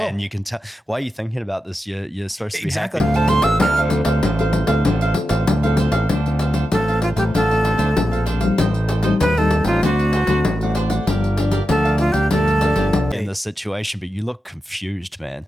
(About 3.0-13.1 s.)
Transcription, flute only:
3.00 3.17 F5 medium
3.16 3.30 A5 medium
3.29 3.45 C6 medium
3.43 3.60 E6 medium
3.61 3.80 F6 medium
6.72 7.01 A4 medium
7.03 7.09 F4 medium
7.17 7.23 G4 medium
7.35 8.24 A4 medium
9.21 9.40 B4 medium
9.38 9.66 A4 medium
9.67 9.82 F4 medium
9.84 10.73 F#4 medium
11.70 11.99 A4 medium
12.00 12.14 F4 medium
12.12 12.30 G4 medium
12.31 13.12 A4 medium

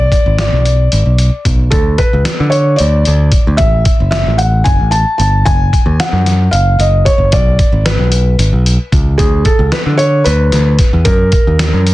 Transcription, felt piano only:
0.00 0.38 D5 loud
0.40 1.42 D5 medium
1.71 1.99 A4 medium
1.98 2.54 B4 medium
2.50 2.79 C#5 medium
2.76 3.54 D5 medium
3.57 4.09 E5 medium
4.11 4.40 E5 medium
4.38 4.67 F#5 medium
4.64 4.90 G#5 medium
4.91 5.17 A5 medium
5.18 5.47 A5 medium
5.45 6.01 G#5 medium
6.00 6.55 F#5 medium
6.51 6.80 F5 medium
6.80 7.07 D#5 medium
7.05 7.31 C#5 medium
7.32 7.88 D5 medium
7.85 8.89 B4 medium
9.18 9.44 G#4 medium
9.45 9.74 A4 medium
9.72 9.79 B4 medium
9.97 10.24 C#5 medium
10.24 11.08 B4 medium
11.05 11.94 A#4 medium

